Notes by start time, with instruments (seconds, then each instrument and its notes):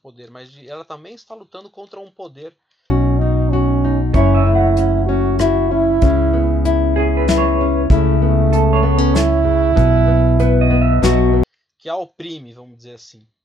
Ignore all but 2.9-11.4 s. Already playing: fingered electric bass B1, nylon-string guitar B2 C#4 D#4, french horn C#4
2.90 nylon-string guitar F#4
3.18 french horn D#4, nylon-string guitar D#4
3.50 french horn C#4, nylon-string guitar F#4
3.85 nylon-string guitar D#4
4.14 fingered electric bass F#1, nylon-string guitar F#2 E4, french horn C#4, clean electric guitar C#5, kick, closed hi-hat
4.34 clean electric guitar E5
4.44 nylon-string guitar A3, french horn E4
4.55 clean electric guitar F#5
4.77 nylon-string guitar C#4, closed hi-hat
5.06 nylon-string guitar C#4, french horn F#4
5.39 nylon-string guitar E4, french horn F#4, cross-stick, closed hi-hat
5.71 nylon-string guitar C#4, french horn E4
6.01 fingered electric bass C#2, nylon-string guitar C#3 C#4, kick, closed hi-hat
6.33 nylon-string guitar B3
6.65 nylon-string guitar E4, closed hi-hat
6.96 nylon-string guitar C#4, clean electric guitar G#4
7.17 clean electric guitar B4
7.28 nylon-string guitar E4, snare, closed hi-hat
7.38 clean electric guitar C#5
7.61 nylon-string guitar C#4
7.90 fingered electric bass C#2, nylon-string guitar C#3 E4, french horn A3, kick, closed hi-hat
8.20 french horn A3, nylon-string guitar B3
8.53 clean electric guitar A4, closed hi-hat
8.73 clean electric guitar C#5
8.83 nylon-string guitar B3, french horn B3
8.98 nylon-string guitar C#4
9.15 french horn E4, snare, closed hi-hat
9.45 nylon-string guitar C#3
9.75 fingered electric bass B1, nylon-string guitar B2 B3, kick, closed hi-hat
10.08 nylon-string guitar B3
10.39 nylon-string guitar B3, clean electric guitar B4, closed hi-hat
10.61 clean electric guitar D#5
10.70 nylon-string guitar B3
10.81 clean electric guitar E5
11.02 fingered electric bass B1, nylon-string guitar B2 F#3 B3 F#4, snare, closed hi-hat
11.33 nylon-string guitar B3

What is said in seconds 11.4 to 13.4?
que a oprime, vamos dizer assim.